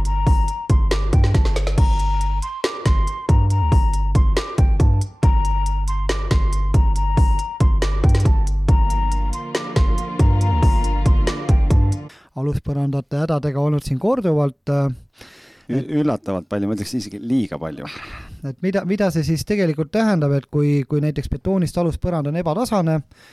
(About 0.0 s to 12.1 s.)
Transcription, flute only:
\new Staff \with { instrumentName = "Flute" } { \time 4/4 \key g \minor \tempo 4 = 139 bes''4. c'''8 d'''8 g''8 a''8 r8 | bes''4. c'''8 d'''8 c'''4 bes''8 | bes''4. c'''8 d'''8 g''8 a''8 r8 | bes''4. c'''8 d'''8 c'''4 bes''8 |
bes''4. c'''8 d'''8 g''8 a''8 r8 | bes''4. c'''8 d'''8 c'''4 bes''8 | bes''4. c'''8 d'''8 g''8 a''8 r8 | }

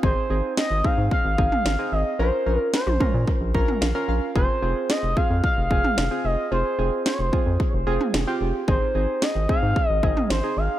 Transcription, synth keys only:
\new Staff \with { instrumentName = "Synth keys" } { \time 4/4 \key f \minor \tempo 4 = 111 << { r1 | r2 r8 bes''8 f''8 f''8 | r1 | r1 |
r1 | } \\ { <c' ees' aes'>8 <c' ees' aes'>4 <c' ees' aes'>4 <c' ees' aes'>8. <c' ees' aes'>8. | <des' f' bes'>8 <des' f' bes'>4 <des' f' bes'>4 <des' f' bes'>8. <des' f' bes'>8. | <c' f' aes'>8 <c' f' aes'>4 <c' f' aes'>4 <c' f' aes'>8. <c' f' aes'>8. | <c' f' aes'>8 <c' f' aes'>4 <c' f' aes'>4 <c' f' aes'>8. <c' f' g'>8. |
<c' ees' aes'>8 <c' ees' aes'>4 <c' ees' aes'>4 <c' ees' aes'>8. <c' ees' aes'>8. | } >> }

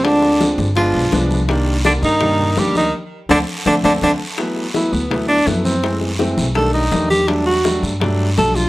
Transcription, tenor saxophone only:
\new Staff \with { instrumentName = "Tenor saxophone" } { \time 4/4 \key d \mixolydian \tempo 4 = 166 d'4~ d'16 r8. f'4. r8 | r4 d'8 ees'4. g'8 ees'8 | r4 d'8 r8 d'8 d'8 d'8 r8 | r4 e'8 b4 d'8 a8 c'8~ |
c'8 r4. a'8 dis'4 g'8 | d'8 fis'4 r4. a'8 f'8 | }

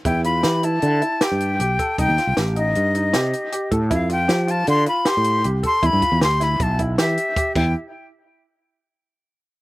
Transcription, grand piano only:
\new Staff \with { instrumentName = "Grand piano" } { \time 5/4 \key e \phrygian \tempo 4 = 156 e'8 f'8 g'8 e'4 e'8 g'4 g'8 a'8 | ees'8 f'8 g'8 ees'4 ees'8 g'4 g'8 a'8 | e'8 f'8 g'8 f'4 f'8 g'4 g'8 a'8 | e'8 f'8 g'8 e'4 e'8 g'4 g'8 e'8 |
r1 r4 | }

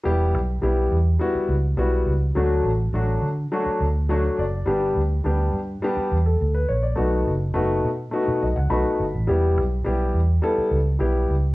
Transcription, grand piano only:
\new Staff \with { instrumentName = "Grand piano" } { \time 4/4 \key e \dorian \tempo 4 = 104 << { r1 | r2. fis''8 d''8 | r2 r8. a'8 b'16 cis''16 d''16~ | d''16 r2 r16 dis''16 fis''16 b''4 |
r1 | } \\ { <g b e' g'>8 r8 <g b e' g'>8 r8 <g b e' fis'>8 r8 <g b e' fis'>8 r8 | <fis a d' fis'>8 r8 <fis a d' fis'>8 r8 <fis a d' fis'>8 r8 <fis a d' fis'>8 r8 | <g b d' g'>8 r8 <g b d' g'>8 r8 <g b d' g'>8 r4. | <a b dis' fis'>8 r8 <a b dis' fis'>8 r8 <a b dis' fis'>8 r8 <a b dis' fis'>8 r8 |
<g b e' g'>8 r8 <g b e' g'>8 r8 <g b e' a'>8 r8 <g b e' g'>8 r8 | } >> }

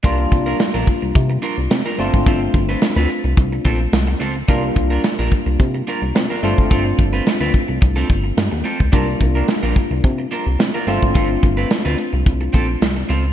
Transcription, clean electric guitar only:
\new Staff \with { instrumentName = "Clean electric guitar" } { \time 4/4 \key g \phrygian \tempo 4 = 108 <d' f' bes'>16 r8 <d' f' bes'>16 r16 <d' f' bes'>16 r4 <d' f' bes'>16 r8 <d' f' bes'>16 <c' f' a'>16 r16 | <c' f' a'>16 r8 <c' f' b'>16 r16 <c' f' b'>16 r4 <c' f' a'>16 r8. <c' f' a'>16 r16 | <d' f' bes'>16 r8 <d' f' bes'>16 r16 <d' f' bes'>16 r4 <d' f' bes'>16 r8 <d' f' bes'>16 <c' f' a'>16 r16 | <c' f' a'>16 r8 <c' f' b'>16 r16 <c' f' b'>16 r8. <c' f' a'>16 r4 <c' f' a'>16 r16 |
<d' f' bes'>16 r8 <d' f' bes'>16 r16 <d' f' bes'>16 r4 <d' f' bes'>16 r8 <d' f' bes'>16 <c' f' a'>16 r16 | <c' f' a'>16 r8 <c' f' b'>16 r16 <c' f' b'>16 r4 <c' f' a'>16 r8. <c' f' a'>16 r16 | }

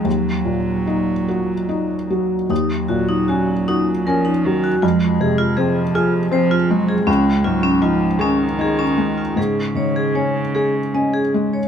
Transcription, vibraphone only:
\new Staff \with { instrumentName = "Vibraphone" } { \time 3/4 \key ees \dorian \tempo 4 = 77 r2. | ees'16 r16 ges'16 ees'16 ges'16 r16 ees'16 r16 bes'16 ees'16 r16 ges'16 | f'16 r16 aes'16 f'16 aes'16 r16 f'16 r16 c''16 f'16 r16 aes'16 | des'16 r16 f'16 des'16 f'16 r16 des'16 r16 aes'16 des'16 r16 f'16 |
aes'16 r16 des''16 aes'16 des''16 r16 aes'16 r16 ees''16 aes'16 r16 des''16 | }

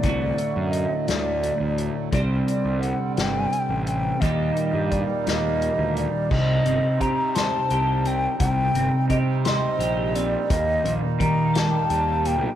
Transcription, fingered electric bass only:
\new Staff \with { instrumentName = "Fingered electric bass" } { \clef bass \time 6/8 \tempo 4. = 57 c,8 r16 fis,8 r16 d,8. d,8 r16 | c,8 r16 c,8 r16 g,,8 r16 a,,8. | ees,8 r16 g,8 r16 ees,8. d,8 r16 | c,8 g,,16 r16 c4 c,4 |
c,8 g,,16 r16 c4 bes,,4 | ees,8 bes,,16 r16 ees4 ees,4 | }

